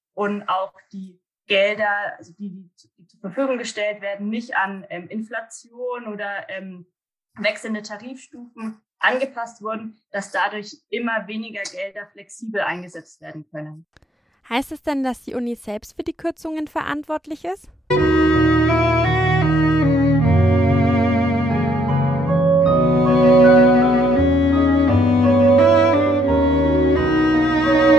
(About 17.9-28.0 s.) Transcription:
17.90 18.02 G1 soft
17.90 18.02 D4 soft
17.90 21.56 F#4 soft
17.99 20.28 D#2 soft
17.99 18.70 D#4 medium
18.34 19.43 A#2 soft
18.68 22.60 A#3 soft
18.68 19.06 E4 medium
19.04 19.83 D#3 soft
19.04 19.43 F#4 medium
19.41 20.28 A#2 soft
19.41 19.84 D#4 medium
19.82 20.28 D#3 soft
19.82 20.23 C#4 medium
20.23 22.68 F#2 soft
20.23 22.23 A#3 medium
20.65 21.88 C#3 soft
21.08 24.90 G#3 soft
21.49 22.27 E3 soft
21.49 23.81 G#4 soft
21.49 24.89 G#5 medium
21.88 22.68 C#3 soft
21.88 25.59 B4 soft
21.88 25.58 B5 medium
22.27 22.69 E3 soft
22.27 23.05 C#5 soft
22.27 22.92 C#6 medium
22.65 24.19 B1 soft
22.65 24.17 B3 medium
22.65 24.53 D#5 medium
22.65 24.51 D#6 medium
23.04 24.19 F#3 soft
23.04 24.19 C#5 medium
23.04 24.19 C#6 medium
23.44 25.59 B3 soft
23.44 24.19 F#5 medium
23.44 24.19 F#6 medium
23.81 24.53 G#4 soft
23.81 24.91 E5 medium
23.81 24.91 E6 medium
24.15 24.91 E2 soft
24.15 24.89 C#4 medium
24.51 24.91 D#4 soft
24.51 24.91 G#4 soft
24.51 24.90 D#6 medium
24.56 24.91 D#5 medium
24.88 26.30 G2 soft
24.88 25.60 B3 medium
24.88 26.30 D5 medium
24.88 26.29 D6 medium
25.23 26.30 A3 soft
25.23 26.99 C#5 medium
25.23 25.82 C#6 medium
25.58 26.30 B3 soft
25.58 25.94 E4 medium
25.58 26.30 B4 medium
25.58 26.30 B5 medium
25.93 26.25 D4 medium
25.93 26.30 G4 soft
26.26 27.00 D#2 soft
26.26 26.97 C#4 medium
26.26 27.99 A#4 soft
26.26 27.99 A#5 medium
26.63 27.99 D#4 soft
26.63 27.99 F#4 soft
26.96 27.99 B1 soft
26.96 27.99 D#4 medium
26.96 27.99 B4 medium
26.96 27.99 B5 medium
27.32 27.99 A#3 soft
27.64 27.99 B3 soft
27.64 27.99 C#5 medium
27.64 27.99 C#6 medium

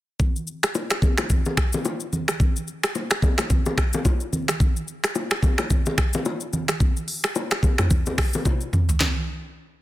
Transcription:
0.20 kick loud
0.20 low conga medium
0.20 shaker medium
0.36 shaker medium
0.47 shaker medium
0.63 finger snap medium
0.63 cross-stick loud
0.63 shaker medium
0.75 high bongo medium
0.75 shaker medium
0.90 finger snap medium
0.90 cross-stick loud
0.90 shaker medium
1.02 kick loud
1.02 low bongo medium
1.02 shaker medium
1.18 finger snap medium
1.18 cross-stick medium
1.18 high bongo medium
1.18 shaker medium
1.30 kick loud
1.30 low conga medium
1.30 shaker medium
1.45 low bongo medium
1.45 shaker medium
1.57 finger snap medium
1.57 kick loud
1.57 cross-stick loud
1.57 shaker medium
1.73 low bongo medium
1.73 shaker loud
1.85 high bongo medium
1.85 shaker medium
2.00 shaker medium
2.13 low conga medium
2.13 shaker medium
2.28 finger snap medium
2.28 cross-stick medium
2.28 shaker medium
2.40 kick loud
2.40 low conga medium
2.40 shaker medium
2.56 shaker medium
2.67 shaker medium
2.83 finger snap medium
2.83 cross-stick loud
2.83 shaker medium
2.95 high bongo medium
2.95 shaker medium
3.10 finger snap medium
3.10 cross-stick loud
3.10 shaker medium
3.22 kick loud
3.22 low bongo medium
3.22 shaker medium
3.38 finger snap medium
3.38 cross-stick medium
3.38 high bongo medium
3.38 shaker medium
3.50 kick loud
3.50 low conga medium
3.50 shaker medium
3.66 low bongo medium
3.66 shaker medium
3.78 finger snap medium
3.78 kick loud
3.78 cross-stick loud
3.78 shaker medium
3.93 low bongo medium
3.93 shaker medium
4.05 kick medium
4.05 high bongo medium
4.05 shaker medium
4.20 shaker soft
4.33 low conga medium
4.33 shaker medium
4.48 finger snap medium
4.48 cross-stick medium
4.48 shaker medium
4.60 kick loud
4.60 low conga medium
4.60 shaker medium
4.76 shaker medium
4.88 shaker medium
5.04 finger snap medium
5.04 cross-stick loud
5.04 shaker medium
5.15 high bongo medium
5.15 shaker medium
5.31 finger snap medium
5.31 cross-stick loud
5.31 shaker medium
5.43 kick medium
5.43 low bongo medium
5.43 shaker medium
5.58 finger snap medium
5.58 cross-stick medium
5.58 high bongo medium
5.58 shaker medium
5.70 kick loud
5.70 low conga medium
5.70 shaker medium
5.86 low bongo medium
5.86 shaker medium
5.98 finger snap medium
5.98 kick loud
5.98 cross-stick loud
5.98 shaker medium
6.13 low bongo medium
6.13 shaker medium
6.25 high bongo medium
6.25 shaker medium
6.40 shaker medium
6.53 low conga medium
6.53 shaker medium
6.68 finger snap medium
6.68 cross-stick medium
6.68 shaker medium
6.80 kick loud
6.80 low conga medium
6.80 shaker medium
6.97 shaker medium
7.08 open hi-hat medium
7.08 shaker medium
7.24 finger snap medium
7.24 cross-stick medium
7.24 shaker medium
7.35 high bongo medium
7.35 shaker medium
7.51 finger snap medium
7.51 cross-stick loud
7.51 shaker medium
7.63 kick loud
7.63 low bongo medium
7.63 shaker medium
7.78 finger snap medium
7.78 cross-stick medium
7.78 mid tom loud
7.78 high bongo medium
7.78 shaker medium
7.90 kick loud
7.90 low conga medium
7.90 shaker medium
8.06 low bongo medium
8.06 shaker medium
8.18 finger snap medium
8.18 kick loud
8.18 cross-stick loud
8.18 open hi-hat medium
8.18 shaker medium
8.33 low bongo medium
8.33 shaker loud
8.45 kick medium
8.45 high tom medium
8.45 high bongo medium
8.45 shaker medium
8.61 shaker medium
8.73 mid tom medium
8.73 low conga medium
8.73 shaker medium
8.89 floor tom medium
8.89 shaker medium
9.01 snare loud
9.01 clap medium
9.01 floor tom loud
9.01 low conga medium

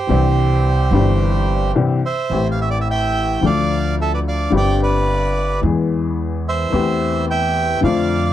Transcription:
0.00 1.72 G4 soft
0.00 1.72 C5 medium
0.07 0.88 C2 medium
0.07 0.88 C3 medium
0.07 0.87 E3 medium
0.07 0.87 C4 medium
0.07 0.88 D4 medium
0.11 0.89 G4 medium
0.91 1.71 G1 medium
0.91 1.71 G2 medium
0.91 1.70 E3 medium
0.91 1.71 C4 soft
0.91 1.72 D4 medium
0.95 1.73 G4 medium
1.75 1.99 C2 medium
1.75 1.99 C3 medium
1.75 1.99 E3 medium
1.75 1.99 C4 medium
1.75 1.99 D4 medium
1.75 1.99 G4 medium
2.05 2.48 C5 medium
2.05 2.48 E5 medium
2.29 3.36 A1 medium
2.29 3.37 A1 medium
2.29 3.37 A2 medium
2.29 3.36 E3 soft
2.29 3.36 A3 soft
2.29 3.37 C4 soft
2.34 3.38 G4 medium
2.51 2.60 F5 medium
2.61 2.69 E5 medium
2.71 2.79 D5 medium
2.81 2.88 E5 medium
2.91 3.40 E5 medium
2.91 3.46 G5 medium
3.41 4.47 D2 medium
3.41 4.47 D3 medium
3.41 4.46 F3 soft
3.41 4.47 A3 soft
3.41 4.48 D4 soft
3.41 4.48 A4 soft
3.46 3.95 D5 medium
3.46 3.95 F5 medium
4.01 4.12 A4 medium
4.01 4.12 E5 medium
4.14 4.19 B4 medium
4.14 4.20 D5 medium
4.28 4.52 D5 medium
4.28 4.52 F5 medium
4.50 5.57 G1 medium
4.50 5.57 G2 medium
4.50 5.56 D3 medium
4.50 5.57 G3 soft
4.50 5.57 C4 soft
4.55 5.58 G4 medium
4.55 4.80 D5 medium
4.55 4.81 G5 medium
4.83 5.60 B4 medium
4.83 5.60 D5 medium
5.61 6.67 E2 medium
5.61 6.67 E3 medium
5.61 6.67 G#3 soft
5.61 6.68 B3 soft
5.61 6.68 G#4 medium
6.48 7.26 C5 medium
6.48 7.25 E5 medium
6.71 7.77 E2 medium
6.71 7.77 E3 medium
6.71 7.76 A3 medium
6.71 7.77 C4 soft
6.71 7.78 G4 medium
7.31 7.81 E5 medium
7.31 7.80 G5 medium
7.81 8.33 F2 medium
7.81 8.33 D3 soft
7.81 8.33 F3 medium
7.81 8.33 A3 medium
7.81 8.33 C4 soft
7.81 8.33 F5 medium
7.85 8.33 F4 medium
7.85 8.33 D5 medium

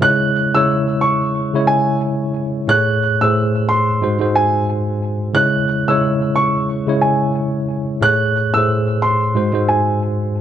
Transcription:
0.00 0.34 C#3 medium
0.00 0.34 G#3 medium
0.00 0.34 E4 medium
0.00 0.35 C#5 medium
0.00 0.51 F#6 loud
0.54 1.19 C#3 medium
0.54 1.19 G#3 medium
0.54 1.19 E4 medium
0.54 1.20 C#5 medium
0.54 0.99 E6 medium
1.01 1.64 C#6 medium
1.54 2.28 C#3 medium
1.54 2.29 G#3 medium
1.54 2.29 E4 medium
1.54 2.29 C#5 medium
1.67 1.98 G#5 medium
2.67 3.00 A2 medium
2.67 3.01 A3 medium
2.67 3.01 G#4 medium
2.67 3.02 C#5 medium
2.67 3.18 F#6 loud
3.21 3.86 A2 medium
3.21 3.86 A3 medium
3.21 3.87 G#4 medium
3.21 3.87 C5 medium
3.21 3.66 E6 medium
3.69 4.31 C6 medium
4.01 4.17 G#2 medium
4.01 4.17 G#3 medium
4.01 4.18 F#4 medium
4.01 4.18 C5 medium
4.19 4.94 G#2 medium
4.19 4.95 G#3 medium
4.19 4.95 F#4 medium
4.19 4.95 C5 medium
4.36 4.65 G#5 medium
5.33 5.67 C#3 medium
5.33 5.67 G#3 medium
5.33 5.68 E4 medium
5.33 5.68 C#5 medium
5.33 5.84 F#6 medium
5.88 6.52 C#3 medium
5.88 6.52 G#3 medium
5.88 6.53 E4 medium
5.88 6.53 C#5 medium
5.88 6.33 E6 medium
6.36 6.98 C#6 medium
6.87 7.62 C#3 medium
6.87 7.62 G#3 medium
6.87 7.62 E4 medium
6.87 7.63 C#5 medium
7.01 7.32 G#5 medium
8.01 8.34 A2 medium
8.01 8.34 A3 medium
8.01 8.35 G#4 medium
8.01 8.35 C#5 medium
8.01 8.52 F#6 loud
8.54 9.19 A2 medium
8.54 9.19 A3 medium
8.54 9.20 G#4 medium
8.54 9.20 C5 medium
8.54 8.99 E6 medium
9.02 9.65 C6 medium
9.35 9.50 G#2 medium
9.35 9.51 G#3 medium
9.35 9.51 F#4 medium
9.35 9.51 C5 medium
9.52 10.28 G#2 medium
9.52 10.28 G#3 medium
9.52 10.28 F#4 medium
9.52 10.29 C5 medium
9.68 9.99 G#5 medium

